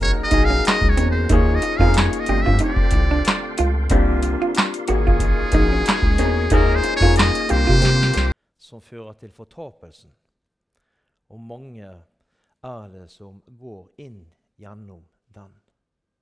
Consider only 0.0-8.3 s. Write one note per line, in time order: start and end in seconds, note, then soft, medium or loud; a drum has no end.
0.00 0.13 G#1 loud
0.00 0.94 F#3 medium
0.00 0.29 A#3 medium
0.00 0.29 C#4 medium
0.00 1.28 C#4 medium
0.00 0.29 D#4 medium
0.00 0.94 D#4 medium
0.00 0.29 F#4 medium
0.00 0.30 G#4 medium
0.00 1.28 G#4 medium
0.00 0.94 A#4 medium
0.00 0.11 C#5 loud
0.00 1.28 F#5 medium
0.00 1.28 A#5 medium
0.19 0.25 A#1 soft
0.24 0.47 D#5 loud
0.31 0.61 A#1 medium
0.31 0.94 A#3 medium
0.31 0.94 C#4 medium
0.31 0.42 D#4 medium
0.31 0.94 D#4 medium
0.31 0.95 F#4 medium
0.31 0.95 G#4 medium
0.31 kick loud
0.31 closed hi-hat medium
0.45 0.65 F5 loud
0.50 0.59 C#4 medium
0.65 0.91 D#5 loud
0.65 snare loud
0.65 clap medium
0.65 closed hi-hat medium
0.81 1.00 C#2 medium
0.81 kick loud
0.89 1.09 C#5 medium
0.97 1.27 E2 loud
0.97 1.29 A#3 medium
0.97 1.08 C4 medium
0.97 1.29 C#4 medium
0.97 1.29 D#4 medium
0.97 1.29 F#4 medium
0.97 1.29 A#4 medium
0.97 closed hi-hat medium
1.11 1.35 C5 medium
1.29 1.59 D#2 loud
1.29 1.93 F3 medium
1.29 1.78 A#3 loud
1.29 1.93 C#4 medium
1.29 1.78 C#4 medium
1.29 1.40 D#4 medium
1.29 1.78 D#4 loud
1.29 1.79 F4 medium
1.29 1.94 G#4 medium
1.29 2.26 G#4 medium
1.29 1.79 G#4 loud
1.29 2.27 D#5 medium
1.29 4.85 F5 medium
1.29 2.26 C#6 medium
1.29 kick loud
1.29 closed hi-hat medium
1.34 1.57 C#5 medium
1.55 1.79 D#5 loud
1.62 muted hollow-body jazz guitar stroke soft
1.62 closed hi-hat medium
1.77 2.09 F2 loud
1.77 2.25 A#3 medium
1.77 2.26 C#4 medium
1.77 2.26 D#4 medium
1.77 1.89 F4 medium
1.77 1.97 F5 loud
1.77 kick loud
1.82 2.26 F4 medium
1.82 1.87 G#4 medium
1.89 2.29 A#4 medium
1.94 muted hollow-body jazz guitar stroke soft
1.94 snare loud
1.94 clap medium
1.94 closed hi-hat medium
1.98 2.21 C#5 medium
2.13 closed hi-hat medium
2.20 2.44 D#5 loud
2.26 2.44 G1 loud
2.26 3.55 D3 medium
2.26 3.52 A3 medium
2.26 3.55 C4 medium
2.26 3.52 C4 medium
2.26 3.52 D4 medium
2.26 3.53 F4 medium
2.26 3.55 G4 medium
2.26 2.39 G4 medium
2.26 3.53 G4 medium
2.26 3.89 A4 medium
2.26 3.89 G5 medium
2.26 4.86 C6 medium
2.26 closed hi-hat medium
2.42 2.62 E5 loud
2.46 2.60 G2 medium
2.46 2.54 F4 medium
2.46 kick medium
2.59 2.71 D#4 medium
2.59 closed hi-hat medium
2.64 3.56 D5 medium
2.76 kick loud
2.91 3.22 C2 loud
2.91 muted hollow-body jazz guitar stroke soft
2.91 kick medium
2.91 closed hi-hat medium
3.11 3.19 D4 medium
3.25 snare loud
3.25 clap medium
3.25 closed hi-hat medium
3.58 3.88 C#2 loud
3.58 3.69 F4 medium
3.58 closed hi-hat medium
3.90 4.36 C2 loud
3.90 4.54 D3 medium
3.90 4.54 A#3 medium
3.90 4.84 A#3 loud
3.90 4.84 C4 loud
3.90 4.01 C4 medium
3.90 4.84 D4 loud
3.90 4.54 F4 medium
3.90 4.84 F4 loud
3.90 4.84 G4 loud
3.90 6.48 A#4 medium
3.90 4.87 D5 medium
3.90 kick loud
3.90 closed hi-hat medium
4.23 muted hollow-body jazz guitar stroke soft
4.23 closed hi-hat medium
4.42 4.50 F4 medium
4.55 muted hollow-body jazz guitar stroke soft
4.55 snare loud
4.55 clap medium
4.55 closed hi-hat medium
4.74 closed hi-hat medium
4.88 5.34 G#1 loud
4.88 6.16 C#3 medium
4.88 6.16 A#3 medium
4.88 5.50 A#3 medium
4.88 5.50 C#4 medium
4.88 5.51 D#4 medium
4.88 6.16 F4 medium
4.88 4.99 F#4 medium
4.88 5.51 F#4 medium
4.88 5.51 G#4 medium
4.88 6.55 G#4 loud
4.88 6.49 D#5 medium
4.88 6.50 G#5 medium
4.88 6.50 C#6 medium
4.88 closed hi-hat medium
5.07 5.15 F4 medium
5.07 kick loud
5.20 muted hollow-body jazz guitar stroke soft
5.20 kick medium
5.20 closed hi-hat medium
5.40 5.45 A#1 soft
5.52 5.83 A#1 medium
5.52 6.15 A#3 medium
5.52 6.15 C#4 medium
5.52 6.15 D#4 medium
5.52 5.65 D#4 medium
5.52 6.16 F#4 medium
5.52 6.16 G#4 medium
5.52 kick loud
5.52 closed hi-hat medium
5.72 5.81 C#4 medium
5.86 snare loud
5.86 clap medium
5.86 closed hi-hat medium
6.02 6.22 C#2 loud
6.02 kick loud
6.18 6.48 E2 medium
6.18 6.50 A#3 medium
6.18 6.30 C4 medium
6.18 6.50 C#4 medium
6.18 6.50 D#4 medium
6.18 6.50 F#4 medium
6.18 6.51 G#4 medium
6.18 closed hi-hat medium
6.50 6.81 D#2 loud
6.50 7.15 A#2 medium
6.50 7.15 G#3 medium
6.50 6.99 A#3 loud
6.50 6.99 C#4 medium
6.50 7.15 D#4 medium
6.50 6.62 D#4 medium
6.50 7.00 D#4 medium
6.50 7.00 F4 medium
6.50 7.00 G#4 loud
6.50 6.77 A#4 medium
6.50 7.48 C#5 medium
6.50 8.32 F5 medium
6.50 7.48 G#5 medium
6.50 7.48 D#6 medium
6.50 kick loud
6.50 closed hi-hat medium
6.75 6.96 C5 loud
6.84 muted hollow-body jazz guitar stroke soft
6.84 closed hi-hat medium
6.96 7.16 C#5 loud
7.01 7.31 F2 loud
7.01 7.47 A#3 medium
7.01 7.47 C#4 medium
7.01 7.47 D#4 medium
7.01 7.11 F4 medium
7.01 7.48 F4 medium
7.01 7.48 G#4 medium
7.01 kick medium
7.16 7.52 D#5 loud
7.16 muted hollow-body jazz guitar stroke soft
7.16 snare loud
7.16 clap medium
7.16 closed hi-hat medium
7.35 closed hi-hat medium
7.48 7.66 C2 loud
7.48 8.32 D3 medium
7.48 8.32 A#3 medium
7.48 8.32 C4 medium
7.48 8.32 D4 medium
7.48 8.32 F4 medium
7.48 8.32 G4 medium
7.48 7.60 G4 medium
7.48 8.32 G4 medium
7.48 8.32 C5 medium
7.48 8.32 C5 loud
7.48 8.32 A#5 medium
7.48 8.32 D6 medium
7.48 closed hi-hat medium
7.67 7.82 C3 loud
7.67 7.76 F4 medium
7.67 kick loud
7.82 8.12 C3 loud
7.82 7.92 C4 medium
7.82 snare medium
7.82 closed hi-hat medium
8.03 snare medium
8.14 8.32 C2 medium
8.14 muted hollow-body jazz guitar stroke soft
8.14 snare medium
8.14 closed hi-hat medium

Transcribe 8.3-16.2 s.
som fører til fortapelsen. Og mange er det som går inn gjennom den.